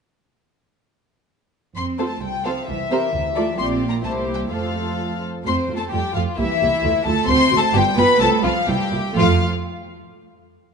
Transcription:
1.76 double bass section F2, cello section C4, violin section C6
1.99 viola section C4 F4, violin section A4 C5
2.07 cello section A3, violin section A5
2.22 double bass section C2, cello section G3, violin section G5
2.45 cello section F3, viola section C4 F4, violin section A4 C5 F5
2.68 double bass section C2, cello section E3, violin section E5
2.91 viola section C4 G4, violin section A#4 C5
3.13 double bass section D2
3.35 viola section A3 F4, violin section A4 D5
3.58 double bass section A#1, viola section A#3 F4, cello section C4, violin section G4 D5 C6
3.87 cello section A#3, violin section A#5
4.03 double bass section C2, cello section A3, viola section A#3 E4, violin section G4 C5 A5
4.34 cello section G3, violin section G5
4.49 double bass section F2, cello section F3, viola section A3 F4, violin section A4 C5 F5
5.45 double bass section F2, viola section A3 F4, cello section C4, violin section C5 C6
5.68 double bass section F2, viola section A3 F4
5.76 cello section A3, violin section A4 A5
5.91 double bass section F2, cello section G3, viola section A3 F4, violin section G4 G5
6.14 double bass section F2, cello section F3, viola section A3 F4, violin section F4 F5
6.37 double bass section C2, cello section E3, viola section A#3 G4, violin section E4 E5
6.60 double bass section C2, viola section A#3 G4
6.83 double bass section D2, viola section A3 F4
7.05 double bass section D2, cello section A3, viola section A3 F4, violin section A4 A5
7.28 double bass section D2, viola section A3 F#4, cello section C4, violin section C5 C6
7.52 double bass section D2, viola section A3 F#4
7.57 cello section A3, violin section A4 A5
7.73 double bass section G1, cello section G3, viola section B3 F4, violin section G4 G5
7.96 double bass section G1, cello section B3, viola section B3 F4, violin section B4 B5
8.19 double bass section C2, cello section A3, viola section C4 F4, violin section A4 A5
8.42 double bass section C2, cello section F3, viola section C4 F4, violin section F4 F5
8.65 double bass section C2, cello section G3, viola section A#3 E4, violin section G4 G5
8.91 double bass section C2, viola section A#3 E4
9.16 double bass section F2, cello section F3, viola section A3 F4, violin section F4 F5

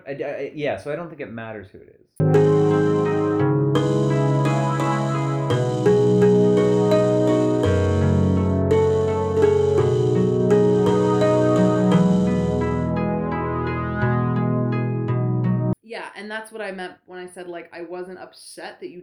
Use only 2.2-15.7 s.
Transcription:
Already playing: analog synth pad G#2 F#3 C4, harp G#2 D#3 C4
2.34 harp D#4, kalimba G#4
2.71 harp C4
3.05 harp D#4
3.39 harp C#3, analog synth pad C#3 G#3 E4
3.75 harp G#3, kalimba B4
4.10 harp E4
4.45 harp G#4, kalimba C#5
4.80 harp E4, kalimba C#5
5.14 harp G#4
5.50 harp B2, analog synth pad B2 F#3 D#4, kalimba B4
5.85 harp F#3, kalimba G#4
6.21 harp D#4, kalimba G#4
6.57 harp F#4, kalimba B4
6.91 harp D#4, kalimba D#5
7.28 harp F#4, kalimba C#5
7.63 harp F#2, analog synth pad F#2 C#3 A3, kalimba B4
8.01 harp C#3
8.36 harp A3
8.71 harp F#4, kalimba A4
9.08 harp A3
9.37 kalimba A4
9.42 harp C#4, kalimba G#4
9.78 harp B2, analog synth pad B2 F#3 D#4, kalimba F#4
10.15 harp F#3
10.50 harp D#4, kalimba G#4
10.86 harp B2, kalimba B4
11.21 harp D#4, kalimba D#5
11.56 harp F#3, kalimba C#5
11.91 analog synth pad E2 G#3, harp E3, kalimba B4
12.26 harp B3
12.61 harp E4
12.96 harp G#4
13.31 harp E4
13.67 harp G#4
14.02 harp B2, analog synth pad E3
14.36 harp G#3
14.72 harp G#4
15.08 harp B2, analog synth pad F#3 D#4
15.44 harp F#3

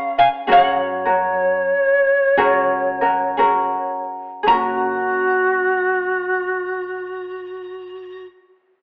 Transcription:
Already playing: ukulele C#4 G#4 B4, shakuhachi F5, resonator guitar played with a steel bar F#5 A#5
0.17 shakuhachi F5, resonator guitar played with a steel bar F5 G#5
0.47 upright bass F#2, ukulele C#4 F#4 G#4 A#4
0.51 shakuhachi C#5, resonator guitar played with a steel bar C#5 F#5
1.05 ukulele C#4 F#4 A#4
2.37 upright bass C#2, ukulele C#4 F#4 G#4 A#4
3.01 ukulele C#4 F#4 A#4
3.37 ukulele C#4 F#4 G#4 A#4
4.43 upright bass F#1, ukulele C#4 G#4, shakuhachi F4
4.48 ukulele F#4 A#4, resonator guitar played with a steel bar A#5
4.58 shakuhachi F#4

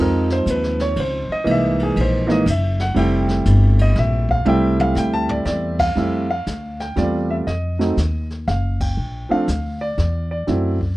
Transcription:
Already playing: upright bass F2, grand piano F3 G#3 C4 D#4
0.01 grand piano A#4
0.30 grand piano C5, snare
0.46 upright bass D#2, kick, hi-hat pedal, ride
0.50 grand piano B4
0.63 snare
0.79 grand piano C#5, snare, ride
0.96 upright bass C#2, grand piano C5, kick, ride
1.29 grand piano D#5, muted upright bass stroke
1.44 upright bass C2, grand piano E3 G#3 A#3 D#4, kick, ride
1.51 grand piano E5
1.79 grand piano G#4, ride
1.96 upright bass A#1, kick, ride
2.01 grand piano C5
2.27 grand piano E3 G#3 A#3 D#4, snare
2.32 grand piano D#5
2.46 upright bass F#1, kick, hi-hat pedal, ride
2.50 grand piano E5
2.80 grand piano F#5, snare, ride
2.94 upright bass F1, grand piano G3 A3 C4 E4, kick, ride
2.99 grand piano G5
3.29 snare
3.45 upright bass G1, kick, hi-hat pedal, ride
3.79 grand piano D#5, ride
3.96 upright bass A#1, grand piano E5, kick, snare
4.29 grand piano F5, kick
4.45 upright bass C2, grand piano G3 A3 C4 E4 G5, high tom
4.80 grand piano F5, high tom
4.95 upright bass D2, grand piano G5, snare, hi-hat pedal
5.14 grand piano A5
5.29 grand piano D5, floor tom
5.45 upright bass E2, grand piano D5, snare
5.79 grand piano F5, kick, crash
5.95 upright bass F2, grand piano G3 A3 C4 E4, brush sweep, snare
6.31 grand piano F5
6.46 upright bass D2, kick, snare, hi-hat pedal
6.80 grand piano G5, snare
6.96 upright bass E2, grand piano G3 A3 C4 F4 D5, kick, snare
7.30 grand piano E5
7.47 upright bass F2, grand piano D#5, brush sweep, kick, snare
7.79 grand piano F#3 A3 C4 D#4, snare
7.97 upright bass D#2, kick, snare, hi-hat pedal
8.30 snare
8.48 upright bass F#1, grand piano F5, kick, snare
8.80 grand piano G5, kick, crash
8.97 upright bass A#1, brush sweep
9.29 grand piano F3 A3 C4 D4 F5, muted upright bass stroke
9.48 upright bass D2, kick, snare, hi-hat pedal
9.81 grand piano D5
9.98 upright bass E2, kick, snare
10.31 grand piano D5
10.47 upright bass F#2, grand piano F#3 A3 C4 E4, brush sweep, kick, snare
10.81 kick

